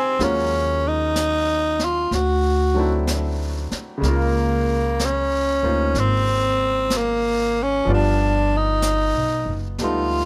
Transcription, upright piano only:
Already playing: F3 G#3 C4 D#4 F4 G4 G#4 C5 D#5 F5 G5 G#5
0.19 F#3 G#3 A#3 C#4 F4
2.74 F#3 A3 C4 D4
2.79 E4
3.98 C#3 G#3
4.04 A#3
4.08 F4
5.62 A#3 D#4 F4 C5
7.85 F3 G3 B3 D5
7.90 F4
9.79 G3 A3 B3 D#4

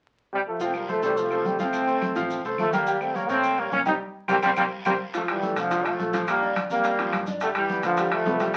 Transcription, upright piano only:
0.61 F3 F4 F5
0.89 A3 A4 C5
1.03 A3 A4 C5
1.31 A3 A4 C5
1.59 F3 F4 F5
1.87 A3 A4 C5
2.16 F3 F4 F5
2.45 A3 A4 C5
2.73 G3 G4 G5
2.87 G3 G4 G5
3.15 A#3 A#4 C#5
3.29 A#3 A#4 C#5
3.58 A#3 A#4 C#5
3.86 G3 G4 G5
4.28 G4 A#4 C5
4.43 G4 A#4 C5
4.57 G4 A#4 C5
4.86 G4 A#4 C5
5.14 F3 F4
5.42 A3 A4
5.71 F3 F4
5.99 A3 A4
6.13 F3 F4
6.42 D4 D5
6.71 A#3 A#4
6.85 D4 D5
6.99 F3 F4
7.27 D4 D5
7.42 G3 G4
7.69 B3 B4
7.98 G3 G4
8.26 B3 B4
8.41 G3 G4

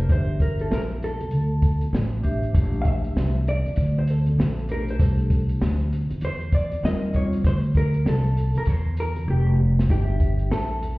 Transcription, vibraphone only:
0.09 D4 G4 C5 E5
2.23 D4 G4 C5 E5
2.54 A3 D4 G4 C5
4.69 A3 D4 G4 C5
4.99 A3 D4 G4 C5
6.83 G3 C4 F4 A#4
7.14 G3 C4 F4 C5
9.89 D4 G4 C5 D#5
9.97 E5

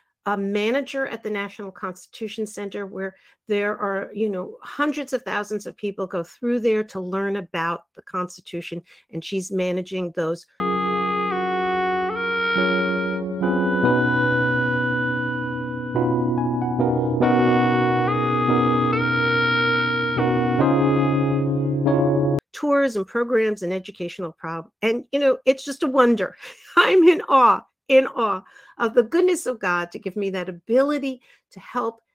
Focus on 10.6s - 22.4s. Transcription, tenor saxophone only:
Already playing: G#4
11.32 F#4
12.10 A4
12.16 A#4
13.43 B4
17.23 F#4
18.08 G#4
18.93 A#4
20.19 F#4
20.61 G#4

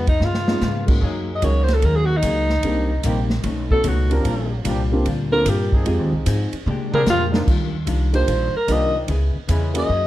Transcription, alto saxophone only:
0.09 D#4
0.25 F4
1.35 D#5
1.45 C#5
1.63 C5
1.74 A4
1.85 A#4
1.96 G#4
2.05 F#4
2.17 D#4
3.71 A4
3.88 F#4
5.32 A#4
5.49 G4
6.94 A#4
7.10 F4
8.15 C5
8.56 A#4
8.72 D#5
9.78 D#5

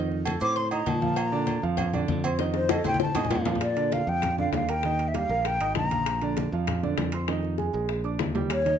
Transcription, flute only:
0.42 D6
0.57 C6
0.72 A#5
0.89 A5
1.18 A#5
2.56 C5
2.72 D#5
2.87 G5
3.02 A5
3.63 D5
3.93 F5
4.09 G5
4.40 F5
4.54 F5
4.70 G5
5.08 E5
5.16 F5
5.47 G5
5.77 A#5
8.53 C#5

